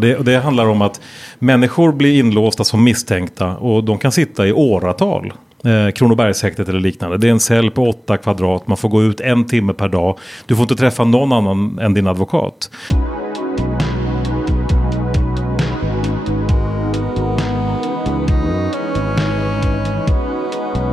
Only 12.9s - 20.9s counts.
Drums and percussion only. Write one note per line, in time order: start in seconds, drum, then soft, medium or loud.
12.90 kick loud
12.90 closed hi-hat medium
13.35 closed hi-hat medium
13.58 closed hi-hat medium
13.80 snare loud
13.80 closed hi-hat medium
14.25 closed hi-hat medium
14.47 kick medium
14.47 closed hi-hat soft
14.69 kick loud
14.69 closed hi-hat medium
14.92 closed hi-hat soft
15.14 kick loud
15.14 closed hi-hat medium
15.37 closed hi-hat medium
15.59 snare loud
15.59 closed hi-hat medium
16.04 closed hi-hat medium
16.26 closed hi-hat soft
16.49 kick loud
16.49 closed hi-hat medium
16.94 closed hi-hat medium
17.16 closed hi-hat soft
17.38 snare loud
17.38 closed hi-hat medium
17.83 closed hi-hat medium
18.06 closed hi-hat soft
18.28 kick loud
18.28 closed hi-hat medium
18.73 closed hi-hat medium
18.95 closed hi-hat soft
19.18 snare loud
19.18 closed hi-hat medium
19.63 kick medium
19.63 closed hi-hat medium
19.85 closed hi-hat soft
20.07 kick loud
20.07 closed hi-hat medium
20.52 closed hi-hat medium
20.75 closed hi-hat soft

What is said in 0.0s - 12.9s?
Det, det handlar om att människor blir inlåsta som misstänkta och de kan sitta i åratal. Eh, Kronobergshäktet eller liknande. Det är en cell på åtta kvadrat. Man får gå ut en timme per dag. Du får inte träffa någon annan än din advokat.